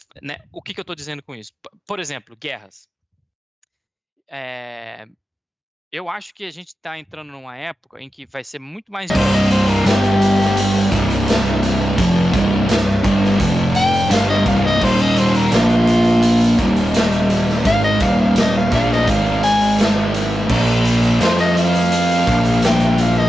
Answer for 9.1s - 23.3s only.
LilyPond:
<<
  \new Staff \with { instrumentName = "Soprano saxophone" } { \time 4/4 \key c \minor \tempo 4 = 84 c''16 ees''16 c''16 bes'16 g'2 r4 | r2 r8 g''8 f''16 ees''16 f''16 ees''16 | c''16 ees''16 c''16 bes'16 f'2 r4 | f''16 ees''16 f''16 f''16 ees''16 f''16 f''16 ees''16 f''8 aes''8 r4 |
r4 c''16 ees''16 f''4. g''8 f''16 ees''16 | }
  \new Staff \with { instrumentName = "Distorted electric guitar" } { \clef bass \time 4/4 \key c \minor <c, g, c>4 <g, d g>4. <c, g, c>4. | <f, c f>8 <c, g, c>8 <c, g,>8 <g, d g>8 <f, c f>4 <g, d g>8 <c, g, c>8 | <ees, bes, ees>4 <bes, f bes>4. <ees, bes, ees>4. | <aes, ees aes>8 <ees, bes, ees>8 <ees, bes,>8 <bes, f bes>8 <aes, ees aes>2 |
<bes, f bes>4 <f c' f'>4. <bes, f bes>4. | }
  \new Staff \with { instrumentName = "Picked electric bass" } { \clef bass \time 4/4 \key c \minor c,,4 g,,4. c,,4. | f,,8 c,,8 c,,8 g,,8 f,,4 g,,8 c,,8 | ees,,4 bes,,4. ees,,4. | aes,,8 ees,,8 ees,,8 bes,,8 aes,,2 |
bes,,4 f,4. bes,,4. | }
  \new DrumStaff \with { instrumentName = "Drums" } \drummode { \time 4/4 <cymc bd>16 hh16 hh16 hh16 <hh sn>16 hh16 hh16 <hh sn>16 hh16 hh16 <hh bd>16 hh16 <hh sn>16 hh16 hh8 | <hh bd>8 <hh bd>8 <hh sn>8 <hh bd>16 sn16 <hh bd>8 hh16 hh16 <hh sn>8 <hh bd>16 sn16 | <cymc bd>16 hh16 hh16 hh16 <hh sn>16 hh16 hh16 hh16 hh16 hh16 <hh bd>16 hh16 <hh sn>16 hh16 hh16 sn16 | <hh bd>8 <hh bd>8 <hh sn>8 <hh bd>16 sn16 <hh bd>8 hh16 hh16 <hh sn>8 hh8 |
<cymc bd>16 hh16 hh16 hh16 <hh sn>16 hh16 hh16 hh16 hh16 hh16 <hh bd>16 hh16 <hh sn>16 hh16 hh8 | }
>>